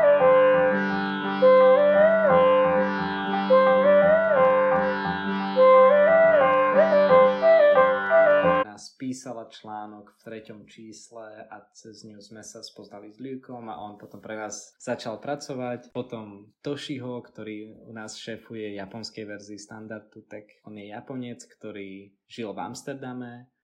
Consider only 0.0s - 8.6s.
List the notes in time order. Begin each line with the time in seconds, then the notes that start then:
Already playing: G2 D3 G3
0.03 D5
0.19 D3 C5, tabla tin, tabla ge
0.54 tabla na, tabla ge
0.70 G3, tabla te
0.90 tabla tin, tabla ge
1.20 G3
1.25 tabla tin
1.42 C5
1.60 tabla na
1.72 G2
1.77 D5
1.94 E5, tabla tin, tabla ge
2.24 D3
2.29 C5, tabla tin, tabla ge
2.64 tabla na, tabla ge
2.74 G3
2.98 tabla tin, tabla ge
3.16 tabla na
3.24 G3
3.33 tabla tin
3.50 C5
3.67 tabla na, tabla ge
3.74 G2
3.84 D5, tabla te
4.02 E5, tabla tin, tabla ge
4.25 D3
4.36 C5, tabla tin, tabla ge
4.71 G3, tabla na, tabla ge
5.05 tabla tin, tabla ge
5.24 G3
5.40 tabla tin
5.56 C5
5.74 G2, tabla na
5.90 D5
6.07 E5, tabla na, tabla ge
6.23 D3, tabla ge
6.41 C5, tabla tin, tabla ge
6.72 G3 E5, tabla na
6.92 D5, tabla te
7.09 C5, tabla na, tabla ge
7.20 G3
7.42 E5, tabla na
7.59 D5, tabla te
7.70 G2
7.75 C5, tabla na, tabla ge
8.10 E5, tabla na
8.19 D3
8.26 D5, tabla te
8.42 D3 C5, tabla tin, tabla ge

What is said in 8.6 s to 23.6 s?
nás písala článok v treťom čísle a cez ňu sme sa spoznali s Ľukom a on potom pre nás začal pracovať. Potom Toshiho, ktorý u nás šéfuje japonskej verzii standardu, tak on je Japonec, ktorý žil v Amsterdame